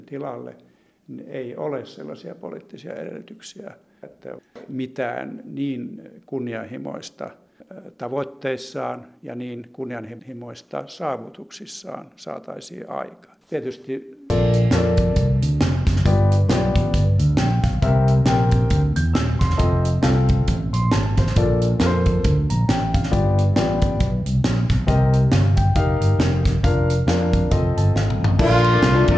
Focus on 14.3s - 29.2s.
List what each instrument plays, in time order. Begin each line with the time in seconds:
Already playing: fingered electric bass A#1, grand piano A#2 A#3 A4
14.30 grand piano F4 D5
14.53 closed hi-hat
14.71 fingered electric bass F2, grand piano A#3 F4 A4 C#5, snare, closed hi-hat
14.78 grand piano D5
14.97 kick, closed hi-hat
15.16 fingered electric bass C2, kick, closed hi-hat
15.42 fingered electric bass D2, closed hi-hat
15.60 fingered electric bass F1, snare, closed hi-hat
15.86 fingered electric bass F#1, kick, snare, closed hi-hat
15.96 snare
16.05 fingered electric bass G1, grand piano G2 B3 F4 G4 D5, kick, closed hi-hat
16.32 closed hi-hat
16.48 fingered electric bass B1, grand piano B3 F4 G4 C#5, snare, closed hi-hat
16.54 grand piano D5
16.75 fingered electric bass A1, kick, closed hi-hat
16.94 fingered electric bass G1, kick, closed hi-hat
17.19 fingered electric bass D2, closed hi-hat
17.37 fingered electric bass A#1, grand piano G5, snare, closed hi-hat
17.63 fingered electric bass B1, grand piano F5, kick, snare, closed hi-hat
17.82 fingered electric bass C2, grand piano C3 C4 G4 A#4 E5, kick, closed hi-hat
18.08 closed hi-hat
18.25 fingered electric bass A#1, grand piano C4 G4 A#4 G5, snare, closed hi-hat
18.51 kick, closed hi-hat
18.70 fingered electric bass D2, kick, closed hi-hat
18.96 fingered electric bass E2, grand piano G6, closed hi-hat
19.13 fingered electric bass D#1, grand piano E6, snare, closed hi-hat
19.39 fingered electric bass E1, grand piano C6, kick, snare, closed hi-hat
19.50 snare
19.57 fingered electric bass F1, grand piano C4 F4 A4 D#5, kick, closed hi-hat
19.85 closed hi-hat
20.02 fingered electric bass C2, grand piano C4 F4 A4 F5, snare, closed hi-hat
20.29 kick, closed hi-hat
20.47 fingered electric bass A1, kick, closed hi-hat
20.73 fingered electric bass A#1, grand piano C6, closed hi-hat
20.92 fingered electric bass G#1, grand piano A5, snare, closed hi-hat
21.17 fingered electric bass A1, grand piano C5, kick, snare, closed hi-hat
21.27 snare
21.36 fingered electric bass A#1, grand piano A#2 A#3 F4 A4 D5, kick, closed hi-hat
21.62 closed hi-hat
21.80 fingered electric bass F2, grand piano A#3 F4 A4 A#4, snare, closed hi-hat
21.86 grand piano C5
22.06 kick, closed hi-hat
22.24 fingered electric bass D2, kick, closed hi-hat
22.50 fingered electric bass A#1, grand piano A#5, closed hi-hat
22.68 fingered electric bass A1, grand piano G5, snare, closed hi-hat
22.94 grand piano F5, kick, closed hi-hat
23.03 snare
23.11 fingered electric bass G1, grand piano G2 B3 F4 G4 D5, kick, closed hi-hat
23.39 closed hi-hat
23.56 fingered electric bass A1, grand piano B3 F4 G4 D5, snare, closed hi-hat
23.81 kick, closed hi-hat
24.00 fingered electric bass B1, kick, closed hi-hat
24.26 fingered electric bass C2, closed hi-hat
24.44 fingered electric bass A#1, snare, closed hi-hat
24.70 fingered electric bass B1, kick, snare, closed hi-hat
24.87 fingered electric bass C2, grand piano C3 C4 G4 A#4 D#5, kick, closed hi-hat
25.13 closed hi-hat
25.32 fingered electric bass G1, grand piano F5, snare, closed hi-hat
25.56 grand piano G5, kick, closed hi-hat
25.75 fingered electric bass F1, grand piano D#4 G4 A#4 F5, kick, closed hi-hat
26.00 fingered electric bass G1, closed hi-hat
26.18 fingered electric bass F1, snare, closed hi-hat
26.45 kick, snare, closed hi-hat
26.63 fingered electric bass F1, grand piano D4 F4 A#4 F5, kick, closed hi-hat
26.90 closed hi-hat
27.07 fingered electric bass F2, grand piano D4 F4 A#4 F5, snare, closed hi-hat
27.33 kick, closed hi-hat
27.51 fingered electric bass F1, grand piano C4 F4 A4 D#5, kick, closed hi-hat
27.77 fingered electric bass G1, grand piano A5, closed hi-hat
27.95 fingered electric bass G#1, grand piano F5, snare
28.10 mid tom
28.19 fingered electric bass A1
28.24 floor tom
28.39 fingered electric bass A#1, grand piano A#2 A#3 D4 F4 A4 D5, horn section A3 D4 F4, kick, crash
28.64 ride bell
28.73 grand piano A#3 D4 F4 A4 D5
28.83 fingered electric bass C2, snare, ride bell
28.94 grand piano A#2 D4 F4 A4 D5
29.08 fingered electric bass A#1, horn section D4 F4 A4, kick, ride bell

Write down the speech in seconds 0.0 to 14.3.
tilalle, ei ole sellaisia poliittisia edellytyksiä, että mitään niin kunnianhimoista tavoitteissaan ja niin kunnianhimoista saavutuksissaan saataisiin aikaan. Tietysti